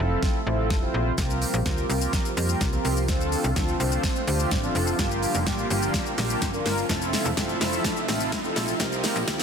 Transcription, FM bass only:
0.00 F1
0.47 A1
0.70 F1
0.94 A#1
1.18 C2
1.54 A#1
1.66 D2
1.90 C2
2.37 F2
2.61 C2
2.85 C2
3.08 D2
3.44 C2
3.56 D2
3.80 C2
4.28 D2
4.51 A1
4.75 F1
4.99 G1
5.35 F1
5.47 A1
5.70 G1
6.18 A#1
6.42 G1
6.66 G1
6.89 F1
7.25 E1
7.37 G1
7.61 F1
8.09 A1
8.32 F1
8.56 A#1
8.80 C2
9.16 A#1
9.28 D2

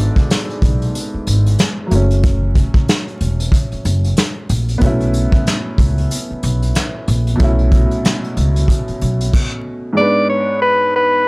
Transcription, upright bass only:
0.62 B1
1.14 muted upright bass stroke
1.27 G#1
1.91 F#1
3.21 E1
3.72 muted upright bass stroke
3.85 F#1
4.50 A#1
4.82 B1
5.78 C#2
6.31 muted upright bass stroke
6.43 B1
7.08 A#1
7.40 B1
8.37 C#2
8.89 muted upright bass stroke
9.02 B1

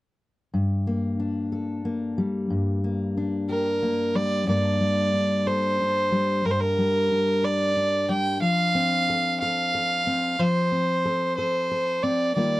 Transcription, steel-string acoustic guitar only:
0.54 G2
0.87 A#3
1.20 D4
1.52 A4
1.85 A#3
2.18 G3
2.50 G2
2.84 A#3
3.17 D4
3.49 G4
3.82 A#3
4.15 G3
4.47 G2 G3 A#3 D4 A4
4.80 G3
5.14 D4
5.47 A4
5.80 D4
6.12 G3
6.45 G2
6.78 G3
7.11 D4
7.43 A#4
7.76 D4
8.09 G3
8.41 F3
8.75 C4
9.10 A4
9.42 A4
9.75 A4
10.07 C4
10.39 F3
10.72 C4
11.05 A4
11.38 A4
11.71 A4
12.03 C4
12.36 D#3 G3 A#3 F4 G4

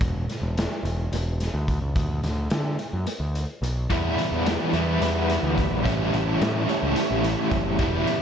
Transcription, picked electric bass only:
0.01 E1
0.41 E1
0.83 E1
1.12 E1
1.54 D2
1.81 C#2
1.95 D2
2.24 D2
2.51 D3
2.93 F#2
3.20 D2
3.62 B1
3.91 E2
4.32 E2
4.73 E2
5.01 E2
5.43 D2
5.71 A#1
5.85 A1
6.13 A1
6.41 A2
6.82 C#2
7.11 A1
7.51 F#1
7.79 E1

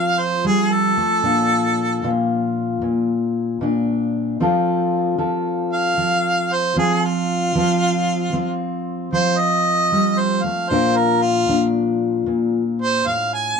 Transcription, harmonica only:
Already playing: F5
0.20 C5
0.46 G#4
0.72 A4
5.73 F5
6.53 C5
6.79 G#4
7.05 F4
9.13 C5
9.38 D#5
10.18 C5
10.43 F5
10.69 C5
10.96 A#4
11.22 F4
12.82 C5
13.06 F5
13.33 G#5

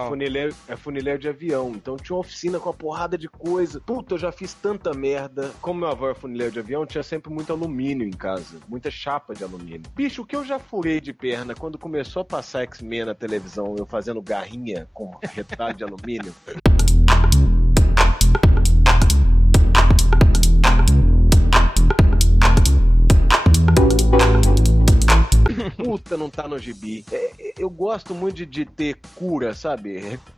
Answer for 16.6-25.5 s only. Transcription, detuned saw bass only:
16.66 E1
17.32 C#2
17.46 E1
18.21 E1
18.43 E1
19.10 C#2
19.24 E1
19.77 E1
20.21 E1
20.88 C#2
21.02 E1
21.77 E1
21.99 E1
22.66 C#2
22.79 E1
23.46 E2
23.77 A1
24.43 G1
24.57 A1
25.32 A1

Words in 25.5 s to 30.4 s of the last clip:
Puta, não tá no gibi. É, é, eu gosto muito de, de ter cura, sabe?